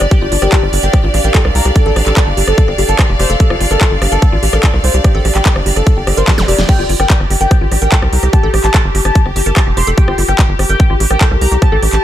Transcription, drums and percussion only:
0.01 cross-stick, closed hi-hat
0.11 kick, cross-stick, closed hi-hat
0.32 open hi-hat
0.42 cross-stick, closed hi-hat
0.52 kick, clap, closed hi-hat
0.63 cross-stick
0.73 open hi-hat
0.83 closed hi-hat
0.93 kick, cross-stick, closed hi-hat
1.14 cross-stick, open hi-hat
1.24 closed hi-hat
1.35 kick, clap, closed hi-hat
1.45 cross-stick
1.55 open hi-hat
1.65 cross-stick, closed hi-hat
1.76 kick, closed hi-hat
1.96 cross-stick, open hi-hat
2.07 clap, closed hi-hat
2.17 kick, cross-stick, clap, closed hi-hat
2.37 open hi-hat
2.48 cross-stick, closed hi-hat
2.58 kick, closed hi-hat
2.68 cross-stick
2.78 open hi-hat
2.89 closed hi-hat
2.99 kick, cross-stick, clap, closed hi-hat
3.19 cross-stick, open hi-hat
3.30 closed hi-hat
3.40 kick, closed hi-hat
3.50 cross-stick
3.61 open hi-hat
3.71 cross-stick, closed hi-hat
3.81 kick, clap, closed hi-hat
4.02 cross-stick, open hi-hat
4.12 closed hi-hat
4.22 kick, cross-stick, closed hi-hat
4.43 open hi-hat
4.53 cross-stick, closed hi-hat
4.63 kick, clap, closed hi-hat
4.74 cross-stick
4.84 open hi-hat
4.94 closed hi-hat
5.04 kick, cross-stick, closed hi-hat
5.25 cross-stick, open hi-hat
5.35 clap, closed hi-hat
5.46 kick, clap, closed hi-hat
5.56 cross-stick
5.66 open hi-hat
5.76 cross-stick, closed hi-hat
5.87 kick, closed hi-hat
6.07 cross-stick, open hi-hat
6.17 closed hi-hat
6.28 kick, snare, clap, closed hi-hat
6.38 snare
6.48 open hi-hat
6.59 snare, closed hi-hat
6.69 kick, cross-stick, closed hi-hat, crash
6.89 open hi-hat
7.00 cross-stick, closed hi-hat
7.10 kick, clap, closed hi-hat
7.20 cross-stick
7.30 open hi-hat
7.41 closed hi-hat
7.51 kick, cross-stick, closed hi-hat
7.72 cross-stick, open hi-hat
7.82 closed hi-hat
7.92 kick, clap, closed hi-hat
8.02 cross-stick
8.13 open hi-hat
8.23 cross-stick, closed hi-hat
8.33 kick, closed hi-hat
8.54 cross-stick, open hi-hat
8.64 clap, closed hi-hat
8.74 kick, cross-stick, clap, closed hi-hat
8.95 open hi-hat
9.05 cross-stick, closed hi-hat
9.15 kick, closed hi-hat
9.26 cross-stick
9.36 open hi-hat
9.46 closed hi-hat
9.56 kick, cross-stick, clap, closed hi-hat
9.77 cross-stick, open hi-hat
9.87 closed hi-hat
9.98 kick, closed hi-hat
10.08 cross-stick
10.18 open hi-hat
10.28 cross-stick, closed hi-hat
10.39 kick, clap, closed hi-hat
10.59 cross-stick, open hi-hat
10.70 closed hi-hat
10.80 kick, cross-stick, closed hi-hat
11.00 open hi-hat
11.11 cross-stick, closed hi-hat
11.21 kick, clap, closed hi-hat
11.31 cross-stick
11.41 open hi-hat
11.52 closed hi-hat
11.62 kick, cross-stick, closed hi-hat
11.83 cross-stick, open hi-hat
11.93 clap, closed hi-hat

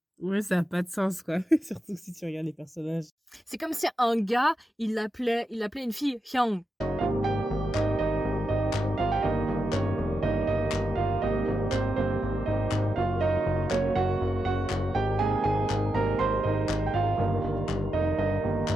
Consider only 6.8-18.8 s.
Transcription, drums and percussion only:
7.75 clap
8.73 clap
9.73 clap
10.72 clap
11.72 clap
12.72 clap
13.71 clap
14.70 clap
15.70 clap
16.69 clap
17.69 clap
18.68 clap

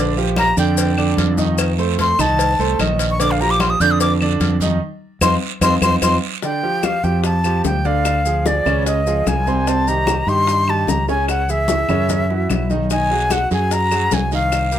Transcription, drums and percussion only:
0.16 high conga, maracas
0.36 cowbell, high conga, short guiro, claves, maracas
0.57 high conga, short guiro, maracas
0.77 cowbell, high conga, long guiro, maracas
0.97 high conga, claves, maracas
1.17 cowbell, high conga, short guiro, maracas
1.37 high conga, short guiro, maracas
1.58 cowbell, high conga, long guiro, claves, maracas
1.78 high conga, maracas
1.98 cowbell, high conga, short guiro, maracas
2.19 high conga, low conga, short guiro, claves, maracas
2.39 cowbell, high conga, long guiro, maracas
2.59 high conga, maracas
2.79 cowbell, high conga, short guiro, claves, maracas
2.99 cowbell, high conga, short guiro, maracas
3.19 cowbell, high conga, long guiro, maracas
3.40 high conga, maracas
3.60 cowbell, high conga, short guiro, claves, maracas
3.81 short guiro, maracas
4.00 cowbell, long guiro, maracas
4.21 high conga, claves, maracas
4.40 cowbell, high conga, short guiro, maracas
4.60 high conga, short guiro, maracas
5.21 cowbell, high conga, long guiro, claves, maracas
5.61 cowbell, high conga, long guiro, claves, maracas
5.82 cowbell, high conga, long guiro, claves, maracas
6.02 cowbell, high conga, long guiro, claves, maracas
6.43 high bongo, high conga, maracas
6.63 high conga
6.83 high bongo, high conga, claves, maracas
7.04 high bongo, maracas
7.24 high bongo, maracas
7.44 high bongo, high conga, claves, maracas
7.64 high bongo, low bongo, high conga, maracas
7.85 high bongo, high conga, maracas
8.05 high bongo, high conga, claves, maracas
8.25 high conga, maracas
8.46 high bongo, high conga, maracas
8.66 high bongo, low conga, claves, maracas
8.86 high bongo, high conga, maracas
9.07 high bongo, high conga, maracas
9.27 high bongo, low bongo, high conga, claves, maracas
9.47 high bongo, high conga, maracas
9.67 high bongo, high conga, maracas
9.87 high conga, maracas
10.07 high bongo, high conga, claves, maracas
10.27 high bongo, high conga, maracas
10.47 high bongo, high conga, maracas
10.67 high bongo, high conga, claves
10.87 high bongo, low bongo, high conga, maracas
11.07 high bongo, high conga, maracas
11.28 high bongo, high conga, claves, maracas
11.48 high conga, maracas
11.68 high bongo, high conga, maracas
11.88 high bongo, low conga, claves, maracas
12.09 high bongo, high conga, low conga, maracas
12.30 high bongo, high conga
12.50 high bongo, low bongo, high conga, claves, maracas
12.70 high bongo, high conga, maracas
12.90 high bongo, high conga, long guiro, maracas
13.10 high conga
13.30 high bongo, high conga, short guiro, claves, maracas
13.50 high bongo, high conga, short guiro, maracas
13.71 high bongo, high conga, long guiro, maracas
13.91 high bongo, high conga, claves, maracas
14.11 high bongo, low bongo, high conga, short guiro, maracas
14.32 high bongo, high conga, short guiro, maracas
14.52 high bongo, high conga, long guiro, claves, maracas
14.72 high conga, maracas

